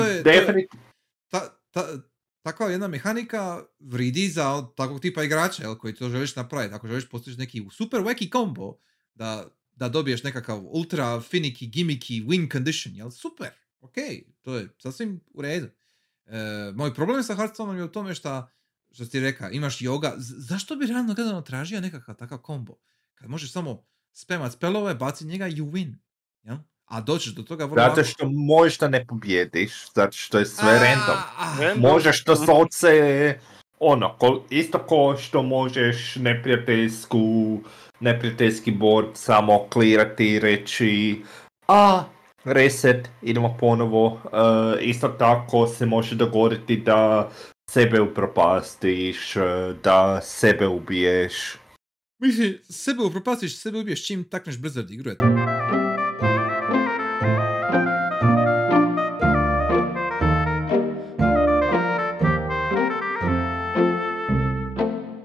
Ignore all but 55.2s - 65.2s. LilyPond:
<<
  \new Staff \with { instrumentName = "Oboe" } { \time 4/4 \key f \major \tempo 4 = 120 d''16 c''16 e''16 d''16 e''8 d''8 c''16 d''16 e''16 d''16 c''16 bes'16 a'8 | \key bes \major c''16 ees''8 f''16 g''16 f''8 ees''16 d''16 ees''16 f''8 d''8 ees''8 | f''16 d''8 ees''16 d''8 c''16 bes'16 a'8 bes'8 r4 | f''16 ees''16 d''16 c''16 bes'8 a'8 g'8 c''8 bes'16 a'16 g'16 bes'16 |
a'2. r4 | }
  \new Staff \with { instrumentName = "Violin section" } { \time 4/4 \key f \major r4 g'4 r4 f'4 | \key bes \major r4 f'4 r4 f'4 | r4 f'4 r4 ees'4 | r4 f'4 r4 c'4 |
r4 c'4 r4 c'4 | }
  \new Staff \with { instrumentName = "Lute" } { \time 4/4 \key f \major <c' g'>2 <a c' f'>2 | \key bes \major <c' f'>2 <d' f'>2 | <bes f'>2 <bes ees'>2 | <bes d' f'>2 <bes c' g'>2 |
<a c' f'>1 | }
  \new Staff \with { instrumentName = "Lute" } { \clef bass \time 4/4 \key f \major bes,4 r4 a,4 r4 | \key bes \major a,4 r4 bes,4 r4 | d,4 r4 ees,4 r4 | d,4 r4 ees,4 r4 |
f,4 r2. | }
  \new Staff \with { instrumentName = "Violin section" } { \time 4/4 \key f \major r4 c'4 r4 c'4 | \key bes \major r4 c'4 r4 d'4 | r4 bes4 r4 bes4 | r4 bes4 r4 bes4 |
r4 a4 r4 a4 | }
  \new Staff \with { instrumentName = "Viola section" } { \clef bass \time 4/4 \key f \major r4 g4 r4 a4 | \key bes \major r4 f4 r4 f4 | r4 f4 r4 g4 | r4 f4 r4 g4 |
r4 f4 r4 f4 | }
  \new Staff \with { instrumentName = "Cello section" } { \clef bass \time 4/4 \key f \major bes,4 r4 a,4 r4 | \key bes \major a,4 r4 bes,4 r4 | d,4 r4 ees,4 r4 | d,4 r4 ees,4 r4 |
f,4 r4 c,4 r4 | }
>>